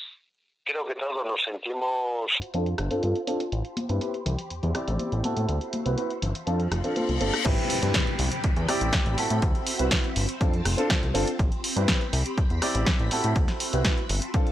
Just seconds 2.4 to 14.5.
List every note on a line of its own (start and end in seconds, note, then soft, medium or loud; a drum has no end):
2.40 3.51 F4 medium
2.40 3.48 C5 medium
2.40 3.51 A5 medium
2.40 closed hi-hat medium
2.54 2.75 F2 medium
2.54 2.65 C4 medium
2.54 2.66 D4 medium
2.54 2.66 F4 medium
2.54 2.66 A4 medium
2.54 closed hi-hat soft
2.66 closed hi-hat soft
2.78 2.89 G1 loud
2.78 cross-stick medium
2.78 closed hi-hat medium
2.90 3.01 G2 soft
2.90 3.01 C4 medium
2.90 3.01 D4 medium
2.90 3.01 F4 medium
2.90 3.01 A4 loud
2.90 closed hi-hat medium
3.03 3.14 G2 medium
3.03 3.14 C4 medium
3.03 3.14 D4 medium
3.03 3.15 F4 medium
3.03 3.15 A4 medium
3.03 closed hi-hat soft
3.15 closed hi-hat soft
3.27 3.39 C4 medium
3.27 3.39 D4 medium
3.27 3.39 F4 medium
3.27 3.39 A4 loud
3.27 closed hi-hat medium
3.40 closed hi-hat soft
3.52 3.63 A1 medium
3.52 5.47 G4 medium
3.52 7.42 C5 medium
3.52 6.20 B5 medium
3.52 closed hi-hat soft
3.65 closed hi-hat soft
3.77 closed hi-hat medium
3.77 high conga loud
3.77 shaker medium
3.89 4.00 G2 medium
3.89 3.98 C4 medium
3.89 3.98 E4 medium
3.89 3.98 G4 medium
3.89 3.99 B4 medium
3.89 closed hi-hat soft
3.89 shaker soft
4.01 4.13 C4 medium
4.01 4.13 E4 medium
4.01 4.13 G4 medium
4.01 4.13 B4 medium
4.01 closed hi-hat soft
4.13 closed hi-hat soft
4.13 shaker soft
4.25 4.37 C2 loud
4.25 closed hi-hat medium
4.25 low conga medium
4.25 shaker medium
4.39 closed hi-hat soft
4.39 shaker soft
4.50 4.61 E2 soft
4.50 closed hi-hat soft
4.50 shaker soft
4.63 4.73 E2 medium
4.63 closed hi-hat soft
4.63 low conga medium
4.63 shaker soft
4.75 5.21 C4 medium
4.75 5.21 E4 medium
4.75 5.22 G4 medium
4.75 5.22 D5 medium
4.75 cross-stick medium
4.75 closed hi-hat medium
4.88 4.98 A1 medium
4.88 closed hi-hat soft
4.88 low conga medium
4.88 shaker soft
4.99 closed hi-hat soft
4.99 high conga medium
4.99 shaker soft
5.12 5.22 A1 medium
5.12 closed hi-hat soft
5.23 5.35 A2 soft
5.23 5.83 C4 medium
5.23 5.83 E4 medium
5.23 5.83 F#4 medium
5.23 5.83 A4 medium
5.23 closed hi-hat medium
5.23 high conga medium
5.23 shaker medium
5.37 5.47 A2 medium
5.37 closed hi-hat soft
5.37 shaker soft
5.48 5.59 D2 loud
5.48 closed hi-hat soft
5.48 shaker soft
5.61 closed hi-hat soft
5.73 closed hi-hat medium
5.73 high conga medium
5.73 shaker medium
5.86 5.96 C2 medium
5.86 5.96 C4 medium
5.86 5.96 E4 medium
5.86 5.96 F#4 medium
5.86 5.96 B4 medium
5.86 closed hi-hat soft
5.86 shaker soft
5.97 6.09 C4 medium
5.97 6.09 E4 medium
5.97 6.10 F#4 medium
5.97 6.10 B4 medium
5.97 closed hi-hat soft
5.97 shaker soft
6.10 closed hi-hat soft
6.10 shaker soft
6.22 6.33 G1 loud
6.22 7.44 F4 medium
6.22 7.44 A5 medium
6.22 closed hi-hat medium
6.22 low conga medium
6.22 shaker medium
6.35 closed hi-hat soft
6.35 shaker soft
6.46 6.68 F2 medium
6.46 6.58 C4 medium
6.46 6.59 D4 medium
6.46 6.59 F4 medium
6.46 6.59 A4 medium
6.46 closed hi-hat soft
6.46 reverse cymbal medium
6.46 shaker soft
6.60 closed hi-hat soft
6.72 6.82 F1 loud
6.72 cross-stick medium
6.72 closed hi-hat medium
6.72 low conga medium
6.72 shaker medium
6.84 6.94 C4 medium
6.84 6.95 D4 medium
6.84 6.95 F4 medium
6.84 6.95 A4 medium
6.84 closed hi-hat soft
6.84 shaker soft
6.96 7.08 C4 medium
6.96 7.08 D4 medium
6.96 7.08 F4 medium
6.96 7.08 A4 medium
6.96 closed hi-hat soft
6.96 high conga medium
6.96 shaker soft
7.09 7.19 C2 medium
7.09 closed hi-hat soft
7.09 high conga medium
7.09 shaker soft
7.20 7.32 G1 medium
7.20 7.32 C4 loud
7.20 7.32 D4 medium
7.20 7.33 F4 medium
7.20 7.33 A4 loud
7.20 closed hi-hat medium
7.20 high conga medium
7.20 shaker medium
7.34 cross-stick medium
7.34 closed hi-hat soft
7.34 shaker soft
7.45 7.56 A1 loud
7.45 7.77 C4 loud
7.45 14.52 C4 medium
7.45 7.77 E4 loud
7.45 7.78 G4 loud
7.45 9.40 G4 medium
7.45 7.78 B4 loud
7.45 10.13 B5 medium
7.45 kick loud
7.45 closed hi-hat medium
7.45 crash loud
7.45 downlifter medium
7.58 closed hi-hat soft
7.70 open hi-hat loud
7.82 7.93 G2 medium
7.82 7.91 C4 medium
7.82 7.92 E4 medium
7.82 7.92 G4 medium
7.82 7.92 B4 medium
7.82 closed hi-hat medium
7.94 8.06 C4 medium
7.94 8.06 E4 medium
7.94 8.06 G4 medium
7.94 8.06 B4 loud
7.94 kick loud
7.94 snare loud
7.94 closed hi-hat medium
8.07 closed hi-hat soft
8.19 8.30 C2 loud
8.19 open hi-hat medium
8.32 closed hi-hat medium
8.44 8.54 E2 soft
8.44 kick loud
8.44 closed hi-hat medium
8.56 8.67 E2 loud
8.56 closed hi-hat soft
8.68 9.15 C4 medium
8.68 9.15 E4 medium
8.68 9.15 G4 medium
8.68 9.15 D5 loud
8.68 cross-stick medium
8.68 open hi-hat loud
8.81 8.91 A1 medium
8.81 closed hi-hat medium
8.93 kick loud
8.93 snare loud
8.93 closed hi-hat medium
9.06 9.16 A1 loud
9.06 closed hi-hat soft
9.17 9.28 A2 soft
9.17 9.76 C4 medium
9.17 9.76 E4 medium
9.17 9.77 F#4 medium
9.17 9.77 A4 medium
9.17 open hi-hat medium
9.30 9.41 A2 medium
9.30 closed hi-hat medium
9.42 9.53 D2 loud
9.42 kick loud
9.42 closed hi-hat medium
9.55 closed hi-hat soft
9.67 open hi-hat loud
9.79 9.90 C2 medium
9.79 9.89 C4 medium
9.79 9.90 E4 medium
9.79 9.90 F#4 medium
9.79 9.90 B4 medium
9.79 closed hi-hat medium
9.91 10.03 C4 medium
9.91 10.03 E4 medium
9.91 kick loud
9.91 snare loud
9.91 closed hi-hat medium
10.04 closed hi-hat soft
10.16 10.27 G1 loud
10.16 11.38 F4 medium
10.16 11.38 A5 medium
10.16 open hi-hat medium
10.29 closed hi-hat medium
10.40 10.62 F2 medium
10.40 10.52 C4 medium
10.40 10.52 D4 medium
10.40 10.52 F4 medium
10.40 10.53 A4 medium
10.40 kick loud
10.40 closed hi-hat medium
10.54 closed hi-hat soft
10.65 10.76 F1 loud
10.65 cross-stick medium
10.65 open hi-hat loud
10.77 10.88 C4 medium
10.77 10.88 D4 medium
10.77 10.88 F4 medium
10.77 10.88 A4 loud
10.77 closed hi-hat medium
10.90 11.01 F4 medium
10.90 kick loud
10.90 snare loud
10.90 closed hi-hat medium
11.03 11.13 C2 medium
11.03 closed hi-hat soft
11.14 11.25 G1 loud
11.14 11.26 C4 loud
11.14 11.26 D4 medium
11.14 11.26 F4 loud
11.14 11.26 A4 loud
11.14 open hi-hat loud
11.27 closed hi-hat medium
11.39 11.50 A1 loud
11.39 13.34 G4 medium
11.39 14.07 B5 loud
11.39 kick loud
11.39 closed hi-hat medium
11.52 closed hi-hat soft
11.64 open hi-hat loud
11.76 11.86 G2 medium
11.76 11.85 C4 medium
11.76 11.85 E4 medium
11.76 11.86 G4 medium
11.76 11.86 B4 medium
11.76 closed hi-hat medium
11.88 12.00 C4 medium
11.88 12.00 E4 medium
11.88 12.00 G4 medium
11.88 12.00 B4 loud
11.88 kick loud
11.88 snare loud
11.88 closed hi-hat medium
12.01 closed hi-hat soft
12.13 12.23 C2 loud
12.13 open hi-hat loud
12.26 closed hi-hat medium
12.38 12.48 E2 soft
12.38 kick loud
12.38 closed hi-hat medium
12.50 12.60 E2 loud
12.50 closed hi-hat soft
12.62 13.08 C4 loud
12.62 13.08 E4 medium
12.62 13.09 G4 medium
12.62 13.09 D5 loud
12.62 cross-stick medium
12.62 open hi-hat loud
12.75 12.85 A1 medium
12.75 closed hi-hat medium
12.86 kick loud
12.86 snare loud
12.86 closed hi-hat soft
12.99 13.10 A1 loud
12.99 closed hi-hat soft
13.11 13.22 A2 soft
13.11 13.70 C4 medium
13.11 13.70 E4 medium
13.11 13.70 F#4 medium
13.11 13.71 A4 medium
13.11 open hi-hat loud
13.24 13.34 A2 medium
13.24 closed hi-hat medium
13.36 13.46 D2 loud
13.36 kick loud
13.36 closed hi-hat soft
13.48 snare soft
13.48 closed hi-hat soft
13.60 open hi-hat loud
13.73 13.83 C2 medium
13.73 13.83 C4 medium
13.73 13.83 E4 medium
13.73 13.83 F#4 medium
13.73 13.84 B4 medium
13.73 closed hi-hat medium
13.85 13.97 C4 medium
13.85 13.97 E4 medium
13.85 13.97 F#4 medium
13.85 kick loud
13.85 snare loud
13.85 closed hi-hat soft
13.98 closed hi-hat soft
14.09 14.20 G1 loud
14.09 14.52 F4 medium
14.09 14.52 A5 medium
14.09 open hi-hat medium
14.22 closed hi-hat medium
14.34 14.46 C4 medium
14.34 14.46 D4 medium
14.34 14.46 F4 medium
14.34 14.46 A4 medium
14.34 kick loud
14.34 closed hi-hat medium
14.47 closed hi-hat soft